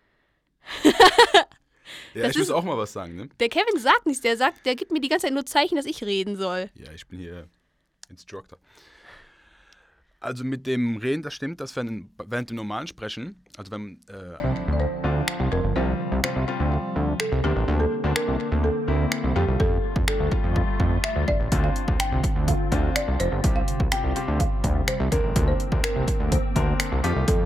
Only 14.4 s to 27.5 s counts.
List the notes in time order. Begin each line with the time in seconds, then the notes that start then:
Already playing: D3 F3 C4 D4 E4 D5, impact
14.44 C2
14.68 D2
14.73 D5
14.80 C5
15.04 D2 C4 D4 F4
15.28 finger snap
15.40 C2
15.52 F1 A#4
15.64 G1
15.76 C2 C3 G3 C4 F4 C5
16.12 C2
16.23 G3 C4 F4 C5, finger snap
16.36 C2
16.48 G3 C4 F4
16.60 D2
16.96 D2
17.20 A4, finger snap
17.32 C2
17.44 D2 D3 A#3 C4 D4 G4
17.56 A1
17.68 D2
17.80 A4
18.04 D2 A#3 C4 D4
18.16 A#4, finger snap
18.28 C2
18.52 D2
18.64 A4
18.87 D2 A#3 C4 E4
19.12 finger snap
19.24 C2
19.36 F2 G3 A3 F4 G4
19.48 C2
19.60 F2 A4, kick
19.96 F2, kick
20.07 G3 A3 D4 A4, finger snap
20.20 D2
20.32 G3 A3 F4, kick
20.44 F2
20.56 kick
20.80 F2, kick
21.04 E5, finger snap
21.16 D2
21.28 G1 D5, kick
21.40 A1
21.51 D2 D3 C4 D4 F4, kick, closed hi-hat
21.64 F5
21.76 closed hi-hat
21.88 D2 C4 D4 F4, kick
22.00 G5, finger snap, closed hi-hat
22.12 C2
22.24 kick, closed hi-hat
22.36 D2
22.48 F5, kick, closed hi-hat
22.72 D2 C4 D4 F4, kick, closed hi-hat
22.96 D5, finger snap, closed hi-hat
23.08 C2
23.20 F1 C5, closed hi-hat
23.32 G1
23.44 C2 C3 G3 C4 F4 G4, kick, closed hi-hat
23.56 F5
23.68 closed hi-hat
23.80 C2, kick
23.92 C4 F4 G4 G5, finger snap, closed hi-hat
24.04 C2
24.16 C4 F4 G4, closed hi-hat
24.28 D2
24.40 F5, kick, closed hi-hat
24.64 D2, kick, closed hi-hat
24.88 C5, finger snap, closed hi-hat
25.00 C2
25.12 D2 D3 A#3 C4 D4 A#4, kick, closed hi-hat
25.24 A1
25.36 D2, kick, closed hi-hat
25.48 C5
25.60 closed hi-hat
25.72 D2 C4 D4 A#4, kick
25.84 A#4, finger snap, closed hi-hat
25.96 C2
26.08 kick, closed hi-hat
26.20 D2
26.32 C5, kick, closed hi-hat
26.56 D2 C4 D4 A#4, kick, closed hi-hat
26.80 finger snap, closed hi-hat
26.92 C2
27.03 F2 G3 A3 F4 G4, closed hi-hat
27.16 C2
27.28 F2 A4, kick, closed hi-hat